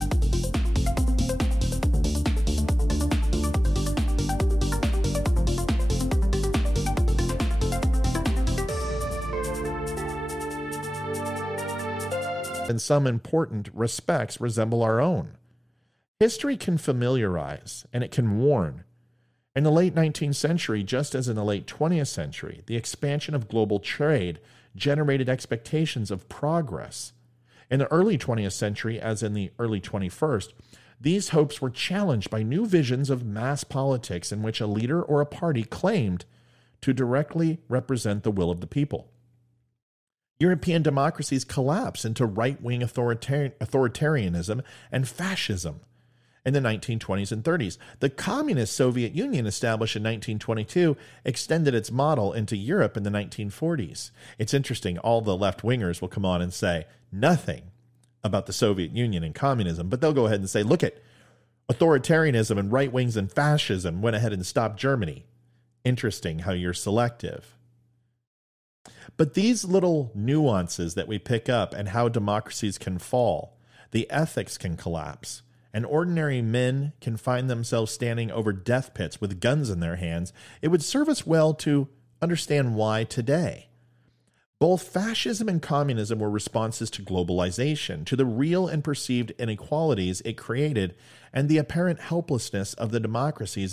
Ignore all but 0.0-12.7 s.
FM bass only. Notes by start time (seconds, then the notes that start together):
0.22 F1
0.33 F1
0.76 F1
1.19 E1
1.61 E1
1.94 D2
2.04 D2
2.47 D2
2.90 D2
3.33 D2
3.65 G1
3.76 G1
4.19 G1
4.61 G1
5.04 G1
5.36 F1
5.47 F1
5.90 F1
6.33 G1
6.76 G1
7.08 F1
7.18 F1
7.61 F1
8.04 E1
8.47 E1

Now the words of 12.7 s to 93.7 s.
in some important respects resemble our own. History can familiarize and it can warn. In the late 19th century, just as in the late 20th century, the expansion of global trade generated expectations of progress. In the early 20th century, as in the early 21st, these hopes were challenged by new visions of mass politics in which a leader or a party claimed to directly represent the will of the people. European democracies collapse into right wing authoritarianism and fascism in the 1920s and 30s. The communist Soviet Union, established in 1922, extended its model into Europe in the 1940s. It's interesting, all the left wingers will come on and say nothing about the Soviet Union and communism, but they'll go ahead and say, look at authoritarianism and right wings and fascism went ahead and stopped Germany. Interesting how you're selective. But these little nuances that we pick up and how democracies can fall, the ethics can collapse, and ordinary men can find themselves standing over death pits with guns in their hands, it would serve us well to understand why today. Both fascism and communism were responses to globalization, to the real and perceived inequalities it created, and the apparent helplessness of the democracies